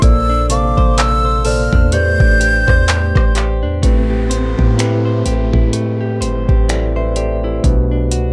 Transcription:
Already playing: clean electric guitar F3 E4 A4 C5
0.02 808-style bass A#1, tine electric piano A#2 A#3 A4 C5 D5, clean electric guitar A#3, flute E6, kick, closed hi-hat
0.29 clean electric guitar D4
0.49 808-style bass A1, tine electric piano C3 A#3 A4 C5 F5, clean electric guitar A4, flute D6, closed hi-hat
0.77 808-style bass A1, clean electric guitar C5, kick
0.97 clean electric guitar A4, flute E6, clap, closed hi-hat
1.25 clean electric guitar C5
1.44 tine electric piano A#2 A#3 A4 C5 D5, clean electric guitar A4, flute F6, open hi-hat
1.73 808-style bass E2, clean electric guitar D4, kick
1.92 tine electric piano A2 A3 G4 B4 C5 D5, clean electric guitar A3, flute G6, closed hi-hat
2.20 808-style bass A1, clean electric guitar D4, kick
2.40 clean electric guitar G4, closed hi-hat
2.67 808-style bass E2, clean electric guitar C5, kick, cross-stick
2.88 clean electric guitar G4, clap, closed hi-hat
3.15 808-style bass A1, clean electric guitar C5, kick, cross-stick
3.35 clean electric guitar G4, clap, closed hi-hat
3.63 808-style bass E2, clean electric guitar D4
3.82 808-style bass A1, tine electric piano A2 A3 C4 G4 B4, clean electric guitar A3, kick, closed hi-hat, downlifter
4.10 clean electric guitar G4
4.30 clean electric guitar C5, closed hi-hat
4.58 808-style bass A2, clean electric guitar G4, kick
4.77 tine electric piano A2 A3 C4 G4 B4, clean electric guitar E4, finger snap, closed hi-hat
5.05 clean electric guitar C5
5.26 808-style bass A1, clean electric guitar G4, closed hi-hat
5.53 808-style bass A2, clean electric guitar E4, kick
5.73 clean electric guitar A3, closed hi-hat
6.01 clean electric guitar G4
6.21 808-style bass G1, clean electric guitar C5, closed hi-hat
6.49 808-style bass A1, clean electric guitar G4, tine electric piano G4 C5, kick
6.69 clean electric guitar E4, tine electric piano A4 D5, finger snap, closed hi-hat
6.96 tine electric piano B4 E5, clean electric guitar C5
7.16 clean electric guitar G4, tine electric piano A4 D5, closed hi-hat
7.44 clean electric guitar E4, tine electric piano G4 C5
7.63 808-style bass B1, tine electric piano B2 A3 D4 F#4 B4, clean electric guitar B2, kick, closed hi-hat
7.91 clean electric guitar D4
8.11 808-style bass C2, clean electric guitar F#4, closed hi-hat

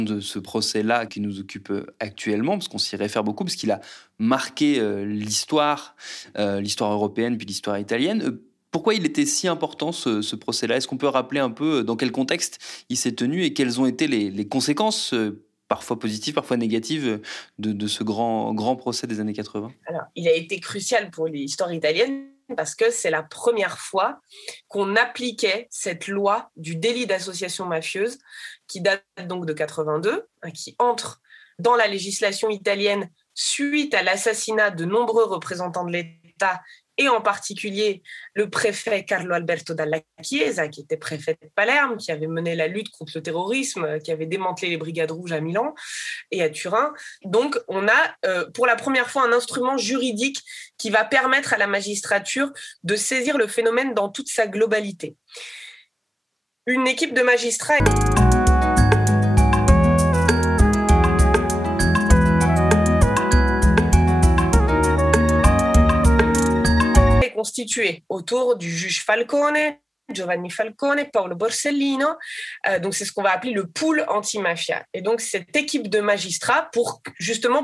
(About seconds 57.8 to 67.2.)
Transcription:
Already playing: upright bass G#1, harp G#3 B3 C#4 D#4, ambient pad G#3 F#4 B4
57.86 harp F#3, flugelhorn G#4, glockenspiel G#5, cross-stick, closed hi-hat, cabasa
57.91 closed hi-hat
57.96 closed hi-hat
58.01 closed hi-hat, cabasa
58.06 closed hi-hat
58.12 closed hi-hat
58.16 upright bass B1, harp G#3, flugelhorn F#4, cabasa, low woodblock
58.31 harp B3, closed hi-hat, cabasa
58.47 kick, closed hi-hat, cabasa
58.61 harp D#4, cabasa
58.77 upright bass G#1, harp B3, glockenspiel G#6, kick, cabasa
58.92 cross-stick, cabasa
59.07 harp G#3, closed hi-hat, cabasa
59.22 harp D#4, cabasa
59.37 harp F#3, glockenspiel G#5, kick, cabasa
59.53 cabasa, low woodblock
59.68 upright bass E2, harp G#3, ambient pad E4 F#4, flugelhorn C#5, kick, closed hi-hat, cabasa
59.84 harp B3, cabasa
59.99 cabasa
60.13 harp E4, flugelhorn B4, cabasa
60.18 cabasa
60.21 cabasa
60.25 harp B3, flugelhorn A#4, glockenspiel G#6, cross-stick, closed hi-hat, cabasa
60.29 cabasa
60.40 closed hi-hat, cabasa
60.43 cabasa
60.58 upright bass G#2, harp G#3, flugelhorn G#4, kick, cabasa
60.73 harp E4, closed hi-hat
60.89 upright bass E2, harp F#3, glockenspiel G#5, kick, closed hi-hat, cabasa
61.04 cabasa, low woodblock
61.19 harp G#3, kick, cabasa
61.34 harp B3, cross-stick, cabasa
61.50 closed hi-hat, cabasa
61.64 harp E4, cabasa
61.79 upright bass E2, harp B3, glockenspiel G#6, cabasa
61.95 cabasa, low woodblock
62.06 cabasa
62.10 upright bass E2, harp G#3, flugelhorn B4, kick, closed hi-hat, cabasa
62.16 cabasa
62.21 cabasa
62.25 harp E4, cabasa
62.40 harp F#3, glockenspiel G#5, cabasa
62.48 flugelhorn E5
62.56 flugelhorn D#5, cabasa
62.71 harp G#3, cross-stick, closed hi-hat, cabasa
62.86 harp B3, closed hi-hat, cabasa
63.01 upright bass G#2, flugelhorn B4, cabasa
63.16 harp E4, closed hi-hat, cabasa, low woodblock
63.31 harp B3, glockenspiel G#6, kick, closed hi-hat, cabasa
63.47 cabasa
63.62 upright bass E2, harp G#3, kick, cabasa
63.78 harp B3, cross-stick, cabasa
63.92 upright bass E2, harp F#4, glockenspiel G#5, closed hi-hat, cabasa
64.07 harp F#3, cabasa
64.22 harp E4, kick, cabasa
64.37 harp F#3, cabasa, low woodblock
64.52 upright bass D#2, ambient pad D#3 C#4, flugelhorn A#4, synth texture A#5 A#6, kick, closed hi-hat, cabasa
64.60 flugelhorn G#4
64.68 harp D#4, flugelhorn A#4, cabasa
64.84 harp C#4, cabasa
64.98 flugelhorn C#5, cabasa
65.13 harp A#3, glockenspiel G#6, cross-stick, closed hi-hat, cabasa
65.29 harp D#4, closed hi-hat, cabasa
65.44 upright bass F#2, harp F#3, flugelhorn D#5, glockenspiel G#5, kick, cabasa, low woodblock
65.59 closed hi-hat, cabasa
65.74 upright bass D#2, harp A#3, kick, closed hi-hat, cabasa
65.89 harp C#4, cabasa, low woodblock
66.05 flugelhorn A#4, kick, cabasa
66.19 harp D#4, cross-stick, cabasa
66.35 harp C#4, closed hi-hat, cabasa
66.38 closed hi-hat
66.42 closed hi-hat
66.46 closed hi-hat
66.50 cabasa
66.64 upright bass D#2, harp A#3, glockenspiel G#6, cabasa
66.80 harp D#4, cabasa, low woodblock
66.94 upright bass G#1, harp F#3, ambient pad G#3 B4, flugelhorn C#5, glockenspiel G#5, kick, closed hi-hat, cabasa
67.10 cabasa

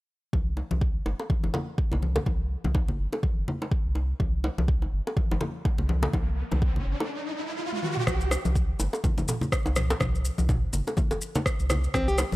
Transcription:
0.33 analog synth bass C2, kick, high conga
0.57 low bongo
0.71 analog synth bass C2, high conga
0.81 kick
1.05 analog synth bass G1, low bongo
1.20 high bongo
1.30 kick, high conga
1.43 analog synth bass G1, low bongo, high conga
1.54 high bongo, low conga
1.78 kick
1.92 analog synth bass C2, low bongo, low conga
2.02 high conga
2.16 high bongo, low conga
2.26 analog synth bass C2, kick, low bongo, high conga
2.64 analog synth bass C2, high conga, low conga
2.75 kick, low bongo
2.88 low conga
2.99 analog synth bass G1
3.13 high bongo, low bongo
3.23 kick, high conga
3.37 analog synth bass G1
3.48 low conga
3.62 low bongo
3.71 kick
3.85 analog synth bass C2
3.95 low bongo
4.20 analog synth bass C2, kick, riser, high conga
4.44 low bongo
4.58 analog synth bass C2, high conga
4.68 kick
4.82 low bongo
4.92 analog synth bass G1
5.07 high bongo
5.17 kick, high conga
5.31 analog synth bass G1, low bongo, high conga
5.41 high bongo, low conga
5.65 kick, low bongo
5.78 analog synth bass C2, low conga
5.89 high conga
6.03 high bongo, low conga
6.13 analog synth bass C2, kick, low bongo, high conga
6.52 analog synth bass C2, low bongo, high conga, low conga
6.62 kick
6.76 low conga
6.86 analog synth bass G1
7.00 high bongo, low bongo
7.73 high tom
7.83 mid tom
7.97 mid tom
8.07 analog synth bass C2, kick, cross-stick, high conga, maracas
8.21 maracas
8.31 cross-stick, low bongo, maracas
8.45 analog synth bass C2, high conga, maracas
8.55 kick, maracas
8.79 analog synth bass G1, low bongo, maracas
8.93 high bongo, maracas
9.04 kick, high conga, low conga, maracas
9.18 analog synth bass G1, low bongo, high conga, low conga, maracas
9.28 mid tom, high bongo, maracas
9.41 low conga, maracas
9.52 kick, cross-stick, maracas
9.66 analog synth bass C2, low bongo, maracas
9.76 cross-stick, mid tom, high conga, maracas
9.90 high bongo, maracas
10.00 analog synth bass C2, kick, cross-stick, mid tom, low bongo, high conga, maracas
10.15 maracas
10.25 maracas
10.38 analog synth bass C2, high conga, maracas
10.49 kick, mid tom, low bongo, maracas
10.73 analog synth bass G1, low conga, maracas
10.87 high bongo, low bongo, maracas
10.97 kick, high conga, low conga, maracas
11.11 analog synth bass G1, high bongo, maracas
11.21 maracas
11.35 low bongo, low conga, maracas
11.46 kick, cross-stick, maracas
11.60 analog synth bass C2, maracas
11.70 cross-stick, low bongo, low conga, maracas
11.84 maracas
11.94 analog synth bass C2, nylon-string guitar C4, kick, cross-stick, high conga, maracas
12.08 nylon-string guitar G4, maracas
12.18 cross-stick, low bongo, maracas

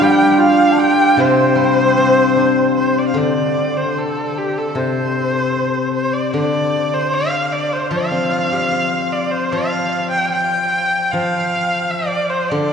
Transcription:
Already playing: guzheng F3, hammered dulcimer C4 D4 F4 A4
0.01 guzheng G3, hammered dulcimer G4, xiao G5, erhu G5
0.32 erhu G5, xiao G5
0.38 hammered dulcimer F4, xiao F5, erhu F5
0.72 xiao A5
0.77 hammered dulcimer G4, xiao G5, erhu G5
1.17 guzheng C3, hammered dulcimer C4, xiao C5, erhu C5
1.55 guzheng G3
1.98 guzheng C4
2.36 guzheng D4
2.76 erhu C5
2.98 erhu D5
3.08 erhu F5
3.14 guzheng D3, erhu D5
3.77 erhu C5
3.98 erhu A4
4.37 erhu G4
4.57 erhu A4
4.75 guzheng C3, erhu C5
5.94 erhu C5
6.13 erhu D5
6.33 guzheng D3, erhu D5
6.93 erhu C5
7.13 erhu F5
7.52 erhu D5
7.73 erhu C5
7.91 guzheng F3, erhu F5
8.11 guzheng C4
8.30 guzheng F4
8.52 guzheng G4
8.72 guzheng C5
9.12 erhu D5
9.30 erhu C5
9.52 guzheng F3, erhu F5
10.10 erhu G5
10.31 erhu G5
11.11 guzheng F3, erhu F5
11.91 erhu D5
12.30 erhu C5
12.49 guzheng D3, erhu D5

